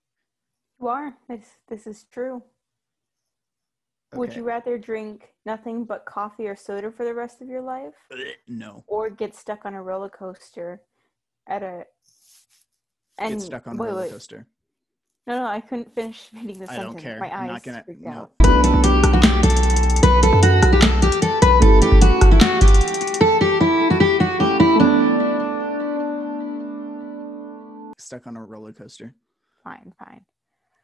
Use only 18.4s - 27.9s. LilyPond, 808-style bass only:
\new Staff \with { instrumentName = "808-style bass" } { \clef bass \time 4/4 \key b \minor \tempo 4 = 151 b,,8. b,,8. b,,4 b,,4. | b,,8. fis,8. b,,4~ b,,16 r8. b,,8 | r1 | r1 |
r1 | r1 | }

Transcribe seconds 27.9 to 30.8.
stuck on a roller coaster. Fine, fine.